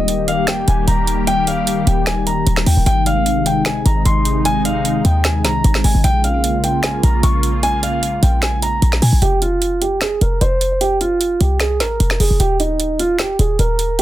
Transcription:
0.00 0.64 D#1 loud
0.00 6.00 D#3 medium
0.00 2.83 G3 medium
0.00 2.83 A#3 medium
0.00 2.83 G4 medium
0.00 0.26 D#5 medium
0.08 closed hi-hat medium
0.28 0.43 F5 medium
0.28 closed hi-hat medium
0.47 0.63 G5 medium
0.47 finger snap medium
0.47 snare loud
0.47 closed hi-hat medium
0.68 0.87 D#1 loud
0.68 0.83 G#5 medium
0.68 closed hi-hat medium
0.87 1.83 D#1 loud
0.87 1.25 A#5 medium
0.87 closed hi-hat medium
1.07 closed hi-hat medium
1.27 1.43 G5 loud
1.27 closed hi-hat medium
1.47 1.85 F5 medium
1.47 closed hi-hat medium
1.67 closed hi-hat medium
1.87 2.44 D#1 loud
1.87 2.02 G5 medium
1.87 closed hi-hat medium
2.06 2.22 G#5 medium
2.06 finger snap medium
2.06 snare loud
2.06 closed hi-hat medium
2.27 2.64 A#5 medium
2.27 closed hi-hat medium
2.47 2.66 D#1 loud
2.47 closed hi-hat medium
2.56 finger snap medium
2.56 snare medium
2.66 2.77 D#2 loud
2.66 2.82 G5 medium
2.66 open hi-hat medium
2.77 2.86 D#1 loud
2.86 3.82 G#1 loud
2.86 6.01 C3 medium
2.86 9.18 G#3 medium
2.86 6.01 D#4 medium
2.86 3.02 G5 loud
2.86 closed hi-hat medium
3.06 3.44 F5 medium
3.06 closed hi-hat medium
3.26 closed hi-hat medium
3.46 3.62 G5 medium
3.46 closed hi-hat medium
3.65 3.81 G#5 medium
3.65 finger snap loud
3.65 snare loud
3.65 closed hi-hat medium
3.85 4.05 G#1 loud
3.85 4.01 A#5 medium
3.85 closed hi-hat medium
4.05 5.01 G#1 loud
4.05 4.43 C6 medium
4.05 closed hi-hat medium
4.25 closed hi-hat medium
4.45 4.61 G#5 loud
4.45 closed hi-hat medium
4.65 5.02 F5 medium
4.65 closed hi-hat medium
4.85 closed hi-hat medium
5.05 5.46 D#2 loud
5.05 5.20 G5 medium
5.05 closed hi-hat medium
5.24 5.40 G#5 medium
5.24 finger snap medium
5.24 snare loud
5.24 closed hi-hat medium
5.44 5.63 C2 loud
5.44 5.82 A#5 medium
5.44 snare medium
5.44 closed hi-hat medium
5.64 5.83 G#1 loud
5.64 closed hi-hat medium
5.74 finger snap medium
5.74 snare medium
5.84 5.94 G#1 loud
5.84 6.00 G#5 medium
5.84 open hi-hat medium
5.95 6.03 G#1 loud
6.04 6.99 A#1 loud
6.04 9.19 C#3 medium
6.04 9.19 A#3 medium
6.04 9.19 F4 loud
6.04 6.20 G5 loud
6.04 closed hi-hat medium
6.24 6.61 F5 medium
6.24 closed hi-hat medium
6.44 closed hi-hat medium
6.64 6.79 G5 medium
6.64 closed hi-hat medium
6.83 6.99 G#5 medium
6.83 finger snap loud
6.83 snare loud
6.83 closed hi-hat medium
7.03 7.23 A#1 loud
7.03 7.19 A#5 medium
7.03 closed hi-hat medium
7.23 8.19 A#1 loud
7.23 7.61 C#6 medium
7.23 closed hi-hat medium
7.43 closed hi-hat medium
7.63 7.79 G#5 loud
7.63 closed hi-hat medium
7.83 8.20 F5 medium
7.83 closed hi-hat medium
8.03 closed hi-hat medium
8.23 8.80 A#1 loud
8.23 8.38 G5 medium
8.23 closed hi-hat medium
8.42 8.58 G#5 medium
8.42 finger snap medium
8.42 snare loud
8.42 closed hi-hat medium
8.62 9.00 A#5 medium
8.62 closed hi-hat medium
8.82 9.01 A#1 loud
8.82 closed hi-hat medium
8.92 finger snap medium
8.92 snare medium
9.02 9.12 A#2 loud
9.02 9.18 G#5 medium
9.02 open hi-hat medium
9.13 9.21 A#1 loud
9.22 10.17 F1 loud
9.22 9.38 G4 loud
9.22 closed hi-hat medium
9.42 9.79 F4 medium
9.42 closed hi-hat medium
9.62 closed hi-hat medium
9.81 9.97 G4 medium
9.81 closed hi-hat medium
10.01 10.17 G#4 medium
10.01 finger snap medium
10.01 snare loud
10.01 closed hi-hat medium
10.21 10.40 F1 loud
10.21 10.37 A#4 medium
10.21 closed hi-hat medium
10.41 11.37 F1 loud
10.41 10.79 C5 medium
10.41 closed hi-hat medium
10.61 closed hi-hat medium
10.81 10.96 G4 loud
10.81 closed hi-hat medium
11.01 11.38 F4 medium
11.01 closed hi-hat medium
11.21 closed hi-hat medium
11.41 11.82 C2 loud
11.41 11.56 G4 medium
11.41 closed hi-hat medium
11.60 11.76 G#4 medium
11.60 finger snap medium
11.60 snare loud
11.60 closed hi-hat medium
11.80 11.99 G#1 loud
11.80 12.18 A#4 medium
11.80 snare medium
11.80 closed hi-hat medium
12.00 12.19 F1 loud
12.00 closed hi-hat medium
12.10 finger snap medium
12.10 snare medium
12.20 12.30 F1 loud
12.20 12.36 G#4 medium
12.20 open hi-hat medium
12.31 12.40 F1 loud
12.40 13.35 D#1 loud
12.40 12.55 G4 loud
12.40 closed hi-hat medium
12.60 12.97 D#4 medium
12.60 closed hi-hat medium
12.80 closed hi-hat medium
12.99 13.15 F4 medium
12.99 closed hi-hat medium
13.19 13.35 G4 medium
13.19 finger snap medium
13.19 snare loud
13.19 closed hi-hat medium
13.39 13.58 D#1 loud
13.39 13.55 G#4 medium
13.39 closed hi-hat medium
13.59 14.02 D#1 loud
13.59 13.97 A#4 medium
13.59 closed hi-hat medium
13.79 closed hi-hat medium

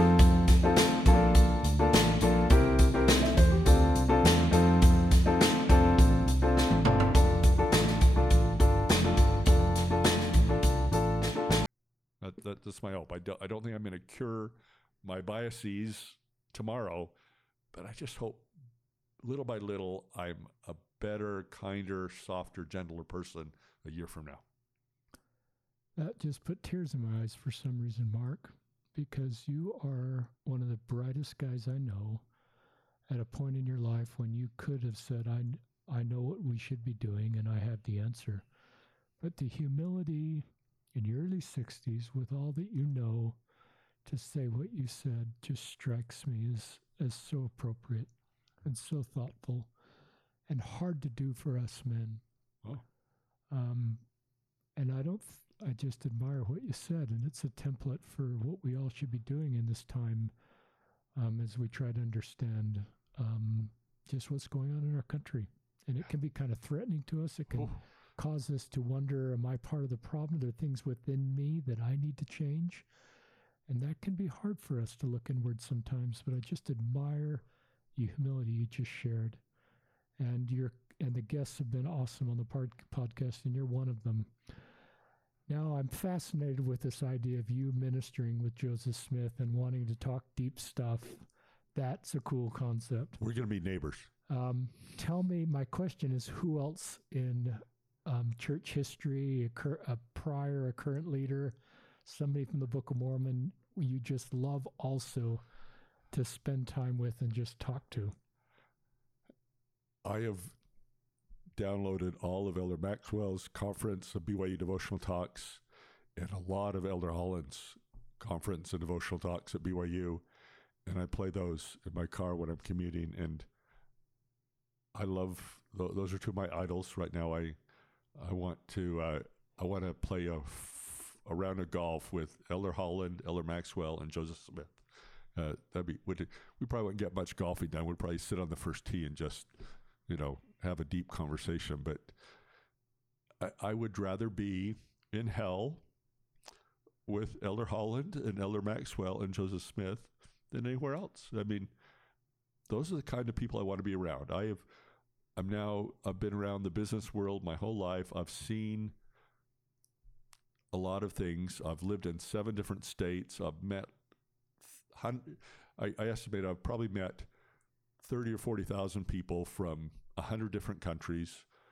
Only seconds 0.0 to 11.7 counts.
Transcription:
0.00 0.84 F2 loud
0.00 0.49 C4 medium
0.00 0.49 D#4 medium
0.00 0.49 F4 medium
0.00 0.53 A4 loud
0.19 kick loud
0.19 closed hi-hat medium
0.48 kick medium
0.48 snare soft
0.48 closed hi-hat medium
0.63 0.97 C4 medium
0.63 0.97 D#4 medium
0.63 0.97 F4 medium
0.63 0.97 A4 medium
0.76 snare loud
0.76 closed hi-hat medium
1.06 1.53 A#1 loud
1.06 1.64 A#3 medium
1.06 1.13 C#4 medium
1.06 1.65 F4 medium
1.06 1.65 A4 loud
1.06 kick loud
1.06 closed hi-hat medium
1.13 1.68 D4 medium
1.35 kick loud
1.35 closed hi-hat medium
1.63 1.87 D2 medium
1.63 closed hi-hat medium
1.79 2.12 A#3 medium
1.79 2.12 D4 medium
1.79 2.13 F4 medium
1.79 2.13 A4 medium
1.93 2.17 A1 medium
1.93 snare loud
1.93 closed hi-hat loud
2.21 2.45 A#1 medium
2.21 2.44 A#3 medium
2.21 2.45 D4 medium
2.21 2.44 F4 medium
2.21 2.45 A4 medium
2.21 closed hi-hat medium
2.50 3.33 C2 loud
2.50 2.84 C4 medium
2.50 2.84 E4 medium
2.50 2.85 G4 medium
2.50 2.85 A#4 loud
2.50 kick loud
2.50 closed hi-hat medium
2.79 kick loud
2.79 closed hi-hat medium
2.94 3.28 C4 medium
2.94 3.28 E4 medium
2.94 3.09 G4 medium
2.94 3.09 A#4 medium
3.08 snare loud
3.08 closed hi-hat medium
3.23 3.37 E5 medium
3.23 snare soft
3.37 3.61 E2 medium
3.37 3.51 C5 medium
3.37 kick loud
3.37 closed hi-hat medium
3.52 3.79 G4 medium
3.66 3.90 D2 loud
3.66 4.00 C4 medium
3.66 4.00 D4 medium
3.66 4.00 F4 medium
3.66 4.00 A4 medium
3.66 kick medium
3.66 closed hi-hat medium
3.95 4.19 C2 medium
3.95 closed hi-hat medium
4.08 4.43 C4 medium
4.08 4.43 D4 medium
4.08 4.44 F4 medium
4.08 4.43 A4 loud
4.23 4.47 E2 medium
4.23 snare loud
4.23 closed hi-hat medium
4.51 5.47 F2 medium
4.51 5.10 C4 medium
4.51 5.11 D#4 medium
4.51 5.11 F4 medium
4.51 5.11 A4 loud
4.51 closed hi-hat medium
4.82 kick loud
4.82 closed hi-hat medium
5.11 kick medium
5.11 snare soft
5.11 closed hi-hat medium
5.26 5.59 C4 medium
5.26 5.59 D#4 medium
5.26 5.60 F4 medium
5.26 5.60 A4 medium
5.41 snare loud
5.41 closed hi-hat medium
5.69 5.93 F1 medium
5.69 6.27 C4 medium
5.69 6.27 D4 medium
5.69 6.28 F4 medium
5.69 6.28 A4 loud
5.69 kick loud
5.69 closed hi-hat medium
5.98 6.22 A1 loud
5.98 kick loud
5.98 closed hi-hat medium
6.26 6.62 C2 medium
6.26 closed hi-hat medium
6.42 6.76 C4 medium
6.42 6.76 D4 medium
6.42 6.76 F4 medium
6.42 6.76 A4 medium
6.57 snare medium
6.70 6.82 A1 medium
6.70 high tom medium
6.85 7.09 G1 loud
6.85 7.08 C4 medium
6.85 7.08 D4 medium
6.85 7.08 F4 medium
6.85 7.08 A4 medium
6.85 mid tom medium
7.00 floor tom medium
7.14 7.62 F1 medium
7.14 7.48 D4 medium
7.14 7.48 F4 medium
7.14 7.49 A4 medium
7.14 kick loud
7.14 closed hi-hat medium
7.43 kick medium
7.43 closed hi-hat medium
7.58 8.03 D4 medium
7.58 8.03 F4 medium
7.58 8.03 A4 medium
7.72 8.08 A1 medium
7.72 snare loud
7.72 closed hi-hat medium
7.87 snare soft
8.01 kick loud
8.01 closed hi-hat medium
8.16 8.28 C2 medium
8.16 8.50 D4 medium
8.16 8.50 F4 medium
8.16 8.50 A4 medium
8.30 8.55 A1 medium
8.30 kick medium
8.30 closed hi-hat medium
8.59 8.83 G1 medium
8.59 8.93 D4 medium
8.59 8.93 F4 medium
8.59 8.94 A4 medium
8.59 kick medium
8.59 closed hi-hat medium
8.89 9.13 F1 medium
8.89 snare loud
8.89 closed hi-hat medium
9.04 9.38 D4 medium
9.04 9.38 F4 medium
9.04 9.38 A4 medium
9.17 9.41 G1 medium
9.17 kick medium
9.17 closed hi-hat medium
9.46 10.30 F1 loud
9.46 9.81 D4 medium
9.46 9.81 F4 medium
9.46 9.81 A4 medium
9.46 kick loud
9.46 closed hi-hat medium
9.76 snare soft
9.76 closed hi-hat medium
9.90 10.35 D4 medium
9.90 10.36 F4 medium
9.90 10.36 A4 medium
10.04 snare loud
10.04 closed hi-hat medium
10.20 snare soft
10.34 10.58 A1 medium
10.34 kick medium
10.34 closed hi-hat medium
10.49 10.83 D4 medium
10.49 10.83 F4 medium
10.49 10.83 A4 medium
10.63 10.87 C2 medium
10.63 kick medium
10.63 closed hi-hat medium
10.91 11.27 A1 medium
10.91 11.26 D4 medium
10.91 11.26 F4 medium
10.91 11.27 A4 medium
10.91 closed hi-hat medium
11.22 snare medium
11.35 11.66 D4 medium
11.35 11.66 F4 medium
11.35 11.66 A4 medium
11.49 11.62 A1 medium
11.49 snare medium

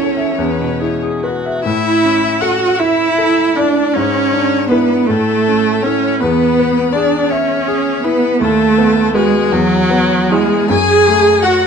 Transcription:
0.00 0.34 E2 soft
0.00 0.41 E3 soft
0.00 1.24 C#4 medium
0.00 0.41 E4 soft
0.00 0.35 A4 soft
0.00 0.41 A4 soft
0.00 0.30 C#5 soft
0.00 0.98 C#5 medium
0.17 0.38 E5 soft
0.37 1.61 E2 soft
0.37 0.82 B4 medium
0.60 0.94 B2 soft
0.80 1.15 E4 soft
0.80 1.25 G#4 medium
1.03 1.37 G#4 soft
1.23 1.64 F#4 medium
1.23 1.57 B4 soft
1.46 1.65 E5 soft
1.64 3.91 A2 medium
1.64 2.44 E4 medium
1.64 2.42 E4 medium
1.64 2.42 E5 medium
2.05 2.65 C#4 soft
2.41 2.81 F#4 medium
2.41 2.82 F#4 medium
2.41 3.03 A4 medium
2.41 2.79 F#5 medium
2.78 3.57 E4 medium
2.78 3.57 E5 medium
2.78 3.42 E5 soft
3.18 3.79 A4 soft
3.55 3.95 D4 medium
3.55 3.95 E4 soft
3.55 3.96 D5 medium
3.93 5.06 G#2 medium
3.93 4.68 C#4 medium
3.93 4.71 C#4 medium
3.93 4.71 C#5 medium
4.33 4.93 D4 soft
4.68 5.08 B3 medium
4.68 5.09 B3 medium
4.68 5.05 E4 soft
4.68 5.08 B4 medium
4.68 5.05 B4 soft
5.07 6.19 A2 medium
5.07 5.85 A3 medium
5.07 5.84 A3 medium
5.07 5.84 A4 medium
5.48 6.08 C#4 soft
5.83 6.22 C#4 medium
5.83 6.21 C#4 medium
5.83 6.18 E4 soft
5.83 6.19 A4 soft
5.83 6.18 C#5 medium
6.19 8.37 E2 medium
6.19 6.93 B3 medium
6.19 6.94 B4 medium
6.59 7.17 B3 soft
6.92 7.31 D4 medium
6.92 7.32 D4 medium
6.92 7.53 G#4 medium
6.92 7.31 D5 medium
7.30 8.03 C#4 medium
7.30 8.05 C#4 medium
7.30 8.06 C#5 medium
7.30 7.89 E5 medium
7.68 8.26 G#4 soft
8.03 8.42 B3 medium
8.03 8.40 B3 medium
8.03 8.41 E4 medium
8.03 8.41 B4 medium
8.40 9.49 D#2 medium
8.40 9.13 A3 medium
8.40 9.16 A3 medium
8.40 9.14 A4 medium
8.78 9.37 B3 medium
9.13 9.51 G#3 medium
9.13 9.54 G#3 medium
9.13 9.49 F#4 soft
9.13 9.54 G#4 medium
9.13 9.48 B4 medium
9.52 10.66 E2 medium
9.52 10.32 F#3 loud
9.52 10.32 F#3 medium
9.52 10.32 F#4 medium
9.90 10.54 B3 soft
10.30 10.71 G#3 medium
10.30 10.69 G#3 medium
10.30 10.66 E4 soft
10.30 10.69 G#4 medium
10.30 10.66 G#4 soft
10.69 11.66 F#2 medium
10.69 11.42 G#4 medium
10.69 11.45 G#4 loud
10.69 11.44 G#5 medium
11.08 11.66 A3 medium
11.43 11.66 F#4 medium
11.43 11.66 F#5 medium

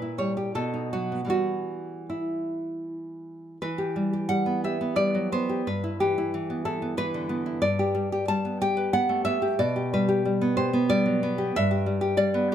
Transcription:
0.00 0.52 A#2 medium
0.00 0.54 E4 soft
0.00 0.16 B4 medium
0.18 0.54 G3 soft
0.18 0.36 C#5 medium
0.37 0.54 G4 soft
0.55 1.27 B2 medium
0.55 0.90 A4 medium
0.74 1.28 D#4 soft
0.93 1.24 F#3 soft
0.93 1.29 F#4 medium
1.12 1.26 B3 soft
1.25 3.57 E3 soft
1.25 3.58 G3 soft
1.25 3.59 B3 soft
1.30 2.06 F#4 medium
2.10 2.85 E4 soft
3.62 5.62 E3 soft
3.62 4.28 B4 medium
3.78 4.12 G4 soft
3.96 4.28 G3 soft
4.13 4.63 G4 soft
4.29 4.95 G3 soft
4.29 4.63 F#5 medium
4.46 4.80 B3 soft
4.64 5.48 G4 soft
4.64 4.96 E5 medium
4.81 5.31 B3 soft
4.96 5.65 G3 soft
4.96 5.30 D5 medium
5.15 5.66 F#3 soft
5.32 5.66 B3 soft
5.32 5.65 C5 medium
5.49 5.66 G4 soft
5.67 7.60 G2 soft
5.67 5.99 B4 medium
5.84 6.17 E4 soft
6.00 6.33 E3 soft
6.00 6.64 G4 medium
6.18 6.64 E4 medium
6.34 6.96 E3 soft
6.50 6.81 B3 soft
6.65 7.45 E4 soft
6.65 6.97 A4 medium
6.82 7.28 B3 soft
6.97 7.64 E3 medium
6.97 7.61 B4 medium
7.14 7.64 D3 soft
7.29 7.63 B3 medium
7.46 7.63 E4 soft
7.62 9.56 G2 soft
7.62 8.26 D5 medium
7.79 8.11 G4 medium
7.95 8.27 G3 soft
8.12 8.28 G4 medium
8.28 8.76 G3 medium
8.28 8.60 A5 loud
8.45 8.92 B3 soft
8.62 9.41 G4 soft
8.62 8.93 G5 medium
8.77 9.60 B4 medium
8.93 9.25 B3 medium
8.93 9.24 F#5 loud
9.09 9.60 A3 soft
9.25 9.41 B3 medium
9.25 9.58 E5 medium
9.42 9.60 G4 medium
9.59 11.50 B2 medium
9.59 9.92 D5 medium
9.76 10.07 G4 medium
9.93 10.24 G3 medium
9.93 10.55 B4 medium
10.09 10.57 G4 medium
10.25 10.88 G3 medium
10.41 10.72 B3 medium
10.57 11.37 G4 medium
10.57 10.88 C5 medium
10.73 11.22 B3 medium
10.89 11.54 G3 medium
10.89 11.52 D5 loud
11.06 11.54 F#3 medium
11.23 11.55 B3 medium
11.38 11.54 G4 medium
11.56 12.55 G2 medium
11.56 12.16 E5 loud
11.71 12.00 G4 medium
11.86 12.16 G3 medium
12.01 12.51 G4 medium
12.17 12.55 G3 medium
12.17 12.55 D5 loud
12.34 12.55 B3 medium

